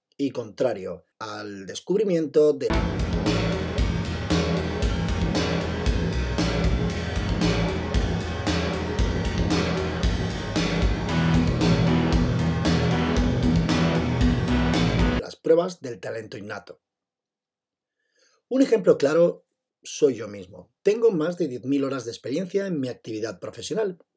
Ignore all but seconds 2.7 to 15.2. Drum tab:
RD |x-x-x-x-x-x-x-x-|x-x-x-x-x-x-x-x-|x-x-x-x-x-x-x-x-|x-x-x-x-x-x-x-x-|
SD |----o-------o---|----o-------o---|----o-------o---|----o-------o---|
BD |o-oo----o-------|o-oo----o-----o-|--oo----o-------|o-oo----o-----o-|

RD |x-x-x-x-x-x-x-x-|x-x-x-x-x-x-x-x-|
SD |----o-------o---|----o-------o---|
BD |--oo----o-------|o-oo----o-----o-|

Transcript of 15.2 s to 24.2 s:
las pruebas del talento innato. Un ejemplo claro soy yo mismo. Tengo más de 10.000 horas de experiencia en mi actividad profesional